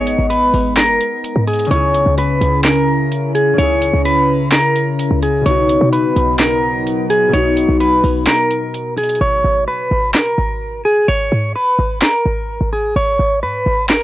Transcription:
Already playing: 808-style bass G#1, ambient pad G#3 B3 D#4, harp G#3 B3 G#4 D#5, clean electric guitar C#5
0.07 closed hi-hat
0.19 808-style bass G#1
0.30 clean electric guitar B4, closed hi-hat
0.54 808-style bass G#1, open hi-hat
0.77 clean electric guitar A#4, snare, clap, closed hi-hat
0.89 808-style bass F#1
1.01 closed hi-hat
1.24 closed hi-hat
1.36 808-style bass G#2
1.47 clean electric guitar G#4, closed hi-hat
1.53 closed hi-hat
1.59 closed hi-hat
1.65 harp C#3, closed hi-hat
1.70 808-style bass C#2, ambient pad C#3 C#4 E4 G#4, harp C#4 E4, clean electric guitar C#5, closed hi-hat
1.76 harp G#4
1.94 closed hi-hat
2.06 808-style bass C#2
2.18 clean electric guitar B4, closed hi-hat
2.41 808-style bass C#2, closed hi-hat
2.64 clean electric guitar A#4, snare, clap, closed hi-hat
3.12 closed hi-hat
3.35 clean electric guitar G#4, closed hi-hat
3.54 harp C#3 C#4
3.58 808-style bass C#2, harp E4, clean electric guitar C#5, ambient pad A#5, closed hi-hat
3.63 harp G#4
3.82 closed hi-hat
3.94 808-style bass C#2
4.05 clean electric guitar B4, closed hi-hat
4.52 clean electric guitar A#4, snare, clap, closed hi-hat
4.76 closed hi-hat
4.99 closed hi-hat
5.11 808-style bass C#2
5.23 clean electric guitar G#4, closed hi-hat
5.41 harp B2 B3
5.46 808-style bass B1, ambient pad F#3 B3 D#4, harp D#4, clean electric guitar C#5, closed hi-hat
5.50 harp F#4
5.69 closed hi-hat
5.81 808-style bass B2
5.93 clean electric guitar B4, closed hi-hat
6.16 808-style bass B1, closed hi-hat
6.40 clean electric guitar A#4, snare, clap, closed hi-hat
6.87 closed hi-hat
7.10 clean electric guitar G#4, closed hi-hat
7.28 harp B2 B3
7.33 808-style bass B1, harp D#4, clean electric guitar C#5, closed hi-hat
7.38 harp F#4
7.57 closed hi-hat
7.69 808-style bass B1
7.80 clean electric guitar B4, closed hi-hat
8.04 808-style bass B1, open hi-hat
8.27 clean electric guitar A#4, snare, clap, closed hi-hat
8.51 closed hi-hat
8.74 closed hi-hat
8.97 clean electric guitar G#4, closed hi-hat
9.03 closed hi-hat
9.09 closed hi-hat
9.15 closed hi-hat
9.21 808-style bass G#1, clean electric guitar C#5
9.44 808-style bass G#1
9.68 clean electric guitar B4
9.91 808-style bass G#1
10.14 clean electric guitar A#4, snare, clap
10.38 808-style bass G#1
10.85 clean electric guitar G#4
11.08 808-style bass G#1, clean electric guitar C#5
11.32 808-style bass G#2
11.56 clean electric guitar B4
11.79 808-style bass G#1
12.02 clean electric guitar A#4, snare, clap
12.26 808-style bass G#1
12.61 808-style bass G#1
12.73 clean electric guitar G#4
12.96 808-style bass G#1, clean electric guitar C#5
13.19 808-style bass G#1
13.43 808-style bass G#2, clean electric guitar B4
13.66 808-style bass G#1
13.90 clean electric guitar A#4, snare, clap

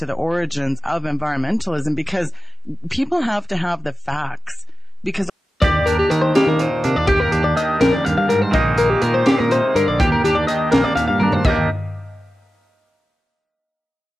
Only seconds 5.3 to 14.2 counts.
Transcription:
5.62 picked electric bass D#2, clean electric guitar D#2 G4 D5, kick, closed hi-hat
5.86 clean electric guitar D4 A#4, closed hi-hat
5.99 clean electric guitar G4
6.10 clean electric guitar D#3 A#4, picked electric bass D#3, closed hi-hat
6.22 clean electric guitar C5
6.35 clean electric guitar A#3 G4, snare, closed hi-hat
6.47 picked electric bass D#3, clean electric guitar A#4
6.59 clean electric guitar A#2 C5, closed hi-hat
6.84 picked electric bass C3, clean electric guitar D4 A#4, closed hi-hat
6.96 picked electric bass D#2, clean electric guitar D5
7.07 clean electric guitar D#2 G4, kick, closed hi-hat
7.20 clean electric guitar A#4
7.32 picked electric bass D#2, clean electric guitar D4 G4, closed hi-hat
7.44 clean electric guitar D5
7.56 clean electric guitar D#3 D#5, closed hi-hat
7.80 picked electric bass A#1, clean electric guitar F2 A#4, snare, closed hi-hat
7.93 clean electric guitar D5
8.04 picked electric bass D#2, clean electric guitar G2 F5, closed hi-hat
8.18 picked electric bass G2, clean electric guitar F5
8.28 clean electric guitar G#2 A#4, closed hi-hat
8.42 clean electric guitar C5
8.51 picked electric bass A#1, clean electric guitar A#2 D#3 G#3 A#3 D#4 D#5, kick, closed hi-hat
8.78 clean electric guitar A#3 A#4, closed hi-hat
8.90 clean electric guitar G4
9.02 picked electric bass A#2, clean electric guitar D#3 A#4, closed hi-hat
9.14 clean electric guitar C5
9.26 clean electric guitar A#2 G4, snare, closed hi-hat
9.39 picked electric bass A#2, clean electric guitar A#4
9.51 clean electric guitar C3 C5, closed hi-hat
9.75 picked electric bass G2, clean electric guitar D3 A#4, closed hi-hat
9.88 picked electric bass A#1, clean electric guitar D5
9.99 clean electric guitar D#2 G4, picked electric bass D#2, kick, closed hi-hat
10.12 clean electric guitar A#4
10.24 picked electric bass D#2, clean electric guitar D4 G4, closed hi-hat
10.35 clean electric guitar D5
10.47 clean electric guitar D#3 D#5, closed hi-hat
10.72 picked electric bass A#1, clean electric guitar A#3 A#4, snare, closed hi-hat
10.84 clean electric guitar D5
10.96 picked electric bass D#2, clean electric guitar A#2 F5, closed hi-hat
11.08 picked electric bass G2, clean electric guitar F5
11.20 clean electric guitar D4 A#4, high tom
11.32 clean electric guitar C5, floor tom
11.44 picked electric bass D#2, clean electric guitar D#2 D#3 A#3 D#5, kick, china
11.49 clean electric guitar D4 G4

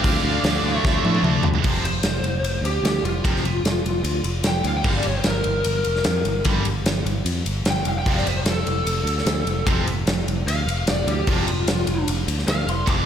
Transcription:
Already playing: distorted electric guitar D3 A3 D4, lead electric guitar D5 F5
0.03 picked electric bass D2, kick, open hi-hat
0.23 picked electric bass D2
0.44 picked electric bass D2, snare, open hi-hat
0.63 picked electric bass D2, overdriven electric guitar A3 D4
0.68 overdriven electric guitar D3
0.73 lead electric guitar C#5 E5
0.84 picked electric bass D2, distorted electric guitar D3 A3, kick, snare
0.89 distorted electric guitar D4
1.04 picked electric bass A2, distorted electric guitar D3 A3 D4, high tom
1.15 high tom
1.22 picked electric bass D2, mid tom
1.43 picked electric bass D2, floor tom
1.54 floor tom
1.64 picked electric bass F1, distorted electric guitar F2 C3 F3, kick, crash
1.82 picked electric bass F1, lead electric guitar C5, ride
2.03 picked electric bass F1, snare, ride
2.22 picked electric bass F1, ride
2.42 picked electric bass F1, ride
2.61 picked electric bass D2, ride
2.66 lead electric guitar G4
2.82 picked electric bass D2, lead electric guitar G4, snare, ride
3.03 picked electric bass F1, lead electric guitar F4, ride
3.24 picked electric bass F1, distorted electric guitar F2 C3 F3, kick, ride
3.36 snare
3.44 picked electric bass F1, ride
3.64 picked electric bass F1, snare, ride
3.84 picked electric bass F1, ride
4.04 picked electric bass D2, ride
4.24 picked electric bass F1, ride
4.43 picked electric bass F1, snare, ride
4.47 lead electric guitar G5
4.64 picked electric bass D2, lead electric guitar F5, ride
4.76 lead electric guitar G5
4.84 picked electric bass G1, distorted electric guitar G2 D3 G3, lead electric guitar F5, kick, crash
4.97 lead electric guitar D5
5.03 picked electric bass G1, ride
5.07 lead electric guitar C#5
5.17 lead electric guitar C5
5.24 picked electric bass G1, lead electric guitar A#4, snare, ride
5.44 picked electric bass G1, ride
5.64 picked electric bass G1, ride
5.84 picked electric bass F1, ride
5.96 snare
6.04 picked electric bass F2, snare, ride
6.25 picked electric bass G1, ride
6.44 picked electric bass G1, distorted electric guitar G2 D3 G3, kick, ride
6.65 picked electric bass G1, ride
6.84 picked electric bass G1, snare, ride
7.04 picked electric bass G1, ride
7.25 picked electric bass F2, ride
7.46 picked electric bass G1, ride
7.64 picked electric bass G1, snare, ride
7.70 lead electric guitar G5
7.85 picked electric bass F1, lead electric guitar F5, ride
7.99 lead electric guitar G5
8.05 picked electric bass F1, distorted electric guitar F2 C3, lead electric guitar F5, kick, crash
8.09 distorted electric guitar F3
8.16 lead electric guitar D5, snare
8.26 picked electric bass F1, lead electric guitar C5, ride
8.39 lead electric guitar C5
8.45 picked electric bass F1, snare, ride
8.51 lead electric guitar A4
8.67 picked electric bass F1, ride
8.85 picked electric bass F1, ride
9.04 picked electric bass D2, ride
9.18 snare
9.25 picked electric bass D2, snare, ride
9.45 picked electric bass F1, ride
9.66 picked electric bass F1, distorted electric guitar F2 C3 F3, kick, ride
9.86 picked electric bass F1, ride
10.06 picked electric bass F1, snare, ride
10.27 picked electric bass F1, ride
10.46 picked electric bass D2, lead electric guitar F5, ride
10.66 picked electric bass F1, ride
10.86 picked electric bass F1, lead electric guitar D5, snare, ride
11.06 picked electric bass D2, lead electric guitar G4, ride
11.27 picked electric bass F1, distorted electric guitar F2 C3 F3, lead electric guitar F4, kick, crash
11.47 picked electric bass F1, ride
11.66 picked electric bass F1, snare, ride
11.87 picked electric bass F1, ride
12.08 picked electric bass F1, ride
12.27 picked electric bass D2, ride
12.39 snare
12.47 picked electric bass D2, lead electric guitar F5, snare, ride
12.67 picked electric bass F1, lead electric guitar C6, ride
12.86 picked electric bass F1, distorted electric guitar F2 C3 F3, lead electric guitar D6, kick, ride

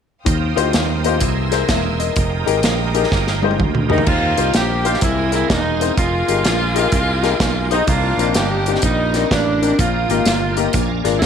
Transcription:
0.24 fingered electric bass D#2, grand piano D#3, tonewheel organ F3 A#3 C4 D#4 G4, string section F5 G5 C6 D#6, kick, closed hi-hat
0.56 fingered electric bass D2, grand piano D#4 F4 G4 C5, closed hi-hat
0.73 fingered electric bass D#2, snare, closed hi-hat
1.04 grand piano D#4 F4 G4 C5, closed hi-hat
1.19 fingered electric bass C2, grand piano C3, tonewheel organ E3 G#4, string section A#5 E6, kick, closed hi-hat
1.51 grand piano E4 G#4 A#4 C5, snare, closed hi-hat
1.69 fingered electric bass E1, grand piano A#4 E5, kick, snare, closed hi-hat
1.99 grand piano A#4 D#5, closed hi-hat
2.15 fingered electric bass F1, tonewheel organ F3 G#3 A#3 G4, string section G5 A#5 D#6, kick, closed hi-hat
2.46 fingered electric bass G#1, grand piano D#4 G4 G#4 A#4, closed hi-hat
2.63 fingered electric bass A#1, snare, closed hi-hat
2.95 grand piano D#4 G4 G#4 A#4, closed hi-hat
3.04 snare
3.12 fingered electric bass G1, kick, snare
3.27 snare
3.42 grand piano D#4 G4 G#4 C5, high tom
3.51 high tom
3.59 fingered electric bass D2, kick, mid tom
3.75 mid tom
3.89 grand piano D#4 G4 G#4 A#4, saxophone section D#4, electric slide guitar D#4, floor tom
3.98 floor tom
4.06 fingered electric bass D#2, grand piano D#3, saxophone section A#3 C4 F4, electric slide guitar F4, tonewheel organ G4 D#5 F5 C6, kick, crash
4.37 fingered electric bass C2, grand piano D#4 F4 G4 C5, closed hi-hat
4.54 fingered electric bass A#1, saxophone section A#3 C4 G4, electric slide guitar G4, snare, closed hi-hat
4.84 grand piano D#4 F4 G4 C5, electric slide guitar F4, closed hi-hat
4.94 snare
5.01 fingered electric bass C2, grand piano C3, saxophone section G#3 A#3 E4, electric slide guitar E4, tonewheel organ A#4 D#5 G#5, kick, closed hi-hat
5.32 grand piano C4 E4 G#4 A#4, electric slide guitar E4, closed hi-hat
5.50 fingered electric bass E1, saxophone section G#3 A#3 D#4, electric slide guitar D#4, kick, snare, closed hi-hat
5.80 grand piano C4 E4 G#4 C5, closed hi-hat
5.97 fingered electric bass F1, saxophone section G#3 A#3 F4, electric slide guitar F4, tonewheel organ D#5 G5, kick, closed hi-hat
6.28 fingered electric bass G1, grand piano D#4 G4 G#4 A#4, closed hi-hat
6.45 fingered electric bass A#1, snare, closed hi-hat
6.75 grand piano D#4 G4 G#4 A#4, closed hi-hat
6.92 fingered electric bass C2, kick, closed hi-hat
7.23 grand piano D#4 G4 G#4 A#4, snare, closed hi-hat
7.40 fingered electric bass B1, kick, snare, closed hi-hat
7.71 grand piano D#4 G4 G#4 C5, saxophone section D#4, electric slide guitar D#4, closed hi-hat
7.87 fingered electric bass C2, grand piano C3, saxophone section A#3 D4 F4, electric slide guitar F4, tonewheel organ C5 D5 A#5, kick, closed hi-hat
8.17 fingered electric bass A#1, grand piano C4 D4 D#4 A#4, closed hi-hat
8.34 fingered electric bass G1, saxophone section A#3 D#4 G4, electric slide guitar G4, snare, closed hi-hat
8.66 grand piano C4 D4 D#4 G4, closed hi-hat
8.75 snare
8.82 fingered electric bass A#1, saxophone section G3 A#3 D#4, electric slide guitar D#4, kick, closed hi-hat
9.14 grand piano C4 D4 D#4 A#4, snare, closed hi-hat
9.31 fingered electric bass A1, saxophone section G3 A#3 D4, electric slide guitar D4, kick, snare, closed hi-hat
9.62 grand piano C4 D4 D#4 A#4, closed hi-hat
9.78 fingered electric bass A#1, grand piano A#2, saxophone section A#3 F4, electric slide guitar F4, tonewheel organ A#4 D#5 G5, kick, closed hi-hat
10.09 fingered electric bass G#1, grand piano A#3 D#4 G4 A#4, closed hi-hat
10.26 fingered electric bass G1, snare, closed hi-hat
10.57 grand piano A#3 D#4 G4 A#4, closed hi-hat
10.73 fingered electric bass A#1, grand piano A#2, tonewheel organ D5 F5 G#5, kick, closed hi-hat
11.04 fingered electric bass G#1, grand piano D4 F4 G#4 A#4, snare, closed hi-hat
11.19 fingered electric bass D2, electric slide guitar E4, kick, snare, closed hi-hat

